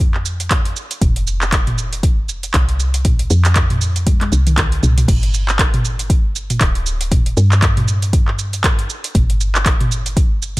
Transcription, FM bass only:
0.00 0.73 F2 loud
1.01 2.51 F1 loud
2.54 3.27 C2 medium
3.30 4.31 F2 loud
4.32 4.80 C2 loud
4.83 5.05 C2 loud
5.08 6.58 G1 loud
6.61 7.34 D1 medium
7.37 8.87 G2 loud
9.15 10.60 G1 loud

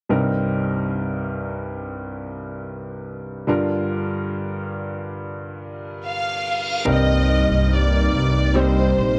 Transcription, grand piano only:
0.09 3.44 C2 soft
0.09 3.45 G2 soft
0.09 3.44 G3 soft
0.09 3.44 C4 soft
0.09 3.44 D#4 soft
0.09 3.45 A#4 medium
3.47 6.82 G2 soft
3.47 6.82 D3 soft
3.47 6.82 G3 soft
3.47 6.82 D4 soft
3.47 6.83 F4 soft
3.47 6.83 A#4 medium
6.85 8.09 G2 soft
6.85 8.46 G3 medium
6.85 8.46 C4 soft
6.85 8.47 D#4 soft
6.85 8.47 A#4 medium
8.54 9.18 G3 medium
8.54 9.18 C4 soft
8.54 9.18 D#4 soft
8.54 9.18 G4 medium

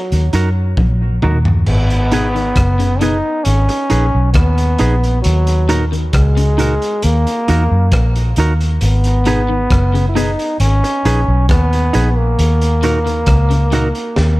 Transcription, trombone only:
0.00 0.29 F#3 medium
1.68 3.02 B3 loud
3.00 3.45 D#4 loud
3.44 4.33 C#4 loud
4.34 5.19 B3 loud
5.22 5.82 F#3 medium
6.13 7.05 G#3 medium
7.04 8.37 A#3 loud
8.82 10.05 B3 loud
10.09 10.17 E4 medium
10.16 10.60 D#4 loud
10.61 11.45 C#4 loud
11.49 12.19 B3 loud
12.17 14.39 A#3 medium

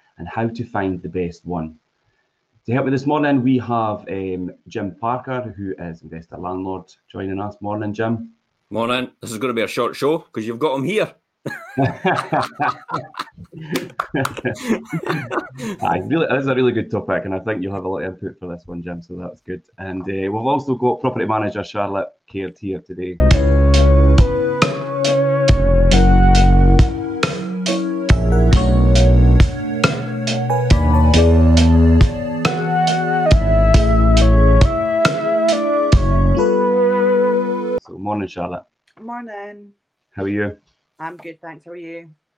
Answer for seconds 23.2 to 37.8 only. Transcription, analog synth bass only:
23.32 24.14 C#2 loud
24.19 24.27 F1 soft
25.50 25.89 F1 medium
25.92 26.75 F#1 loud
26.80 26.88 A#1 soft
28.10 28.49 A#1 medium
28.53 29.36 B1 loud
29.41 29.49 D#2 soft
30.71 31.10 D#2 medium
31.15 31.97 E2 loud
32.01 32.10 G#1 soft
33.32 33.71 G#1 medium
33.75 34.58 A1 loud
34.62 34.70 F#1 soft
35.93 36.32 F#1 medium

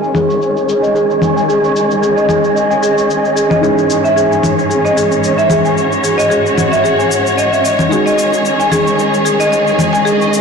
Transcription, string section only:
0.00 3.59 D#3 medium
0.00 3.59 G#3 medium
0.00 10.41 C#4 medium
0.00 5.73 G#4 medium
0.00 1.46 C#5 medium
1.48 3.60 D#5 medium
3.63 7.88 G#2 medium
3.63 7.88 E3 medium
3.63 10.02 C#5 medium
5.77 7.89 F#4 medium
7.92 10.41 D#3 medium
7.92 10.41 G#3 medium
7.92 10.41 G#4 medium
10.06 10.41 D#5 medium

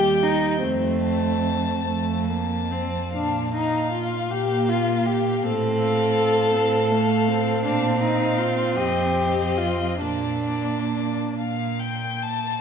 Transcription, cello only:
0.00 0.49 D#2 medium
0.63 1.70 F2 medium
1.85 2.99 F2 soft
3.14 4.18 A#2 medium
4.31 5.30 A#2 medium
5.43 6.41 A2 medium
6.54 7.52 A2 medium
7.65 8.63 A#2 medium
8.76 9.86 F2 medium
10.01 11.19 A#2 medium
11.35 12.50 A#2 soft

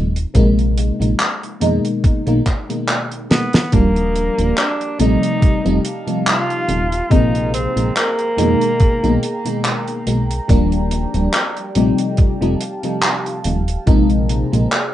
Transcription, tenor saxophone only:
3.31 3.75 B3 medium
3.73 4.57 A#3 medium
4.57 5.01 D4 loud
5.00 5.84 D#4 loud
6.27 7.13 F4 loud
7.12 7.54 D#4 loud
7.54 7.93 C4 medium
7.96 9.61 A#3 medium

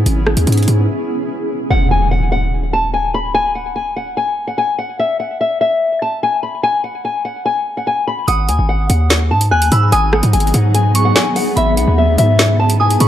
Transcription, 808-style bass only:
0.06 0.36 G#1 loud
0.37 0.47 D#2 loud
0.47 0.67 G#2 loud
0.68 0.87 G#2 loud
8.28 8.50 G#1 loud
8.48 8.58 D#2 loud
8.59 8.88 G#1 loud
8.90 9.32 D#2 loud
9.31 9.53 G#2 loud
9.51 9.71 D#2 loud
9.72 9.91 G#2 loud
9.92 10.22 G#1 loud
10.23 10.33 G#2 loud
10.33 10.53 G#1 loud
10.54 11.13 G#2 loud
11.57 11.79 G#1 loud
11.77 11.87 B1 loud
11.88 12.17 D#2 loud
12.18 12.97 G#2 loud
13.01 13.07 G#2 loud

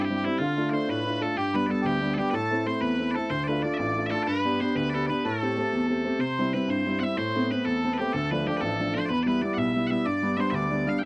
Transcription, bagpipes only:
0.01 0.15 G4 medium
0.01 0.05 A4 medium
0.15 0.24 G4 medium
0.24 0.38 E4 medium
0.38 0.70 F4 medium
0.70 0.90 C5 medium
0.70 0.73 D5 medium
0.90 1.22 B4 medium
1.22 1.37 A4 medium
1.37 1.55 G4 medium
1.55 1.67 B4 medium
1.67 1.86 A4 medium
1.67 1.70 D5 medium
1.86 2.14 G4 loud
2.14 2.18 A4 medium
2.18 2.30 G4 medium
2.30 2.35 B4 medium
2.35 2.67 A4 medium
2.67 2.81 C5 medium
2.81 3.11 B4 medium
3.11 3.30 A4 medium
3.11 3.15 D5 medium
3.30 3.44 C5 loud
3.44 3.63 B4 medium
3.44 3.48 D5 medium
3.63 3.74 D5 medium
3.74 4.06 D5 loud
3.74 3.77 E5 loud
4.06 4.11 E5 medium
4.11 4.23 A4 medium
4.23 4.27 D5 loud
4.27 4.61 B4 loud
4.61 4.76 C5 medium
4.76 4.90 B4 loud
4.90 4.94 D5 medium
4.94 5.06 A4 medium
5.06 5.26 B4 medium
5.06 5.10 D5 medium
5.26 6.20 A4 medium
6.20 6.53 C5 medium
6.53 6.70 B4 medium
6.70 6.99 C5 medium
6.99 7.18 E5 medium
6.99 7.03 F#5 medium
7.18 7.51 C5 loud
7.51 7.65 B4 medium
7.65 7.93 A4 medium
7.93 7.98 B4 medium
7.98 8.13 G4 medium
8.13 8.31 A4 medium
8.31 8.47 B4 medium
8.47 8.57 G4 medium
8.57 8.94 A4 medium
8.57 8.60 B4 medium
8.94 9.05 C5 medium
9.05 9.23 B4 medium
9.05 9.09 D5 medium
9.23 9.27 D5 medium
9.27 9.42 B4 medium
9.42 9.54 D5 medium
9.54 9.58 F#5 medium
9.58 9.87 E5 medium
9.87 10.06 E5 medium
9.87 9.90 F#5 medium
10.06 10.37 D5 loud
10.37 10.50 C5 medium
10.37 10.40 E5 medium
10.50 10.55 E5 loud
10.55 10.89 D5 loud
10.89 10.99 F5 medium
10.99 11.03 G5 loud

